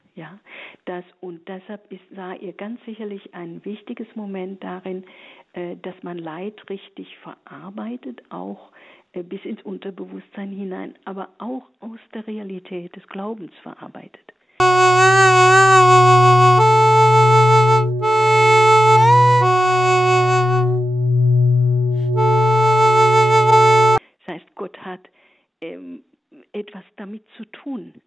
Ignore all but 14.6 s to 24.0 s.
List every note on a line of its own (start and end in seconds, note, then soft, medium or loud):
14.60 17.07 B2 soft
14.60 15.08 F#4 medium
15.08 15.26 G4 medium
15.26 15.56 F#4 medium
15.56 15.74 G4 medium
15.74 16.61 F#4 medium
16.59 17.85 A4 medium
17.08 23.98 B2 soft
18.02 18.98 A4 medium
18.97 19.45 B4 medium
19.44 20.81 F#4 medium
22.16 23.47 A4 medium
23.51 23.98 A4 medium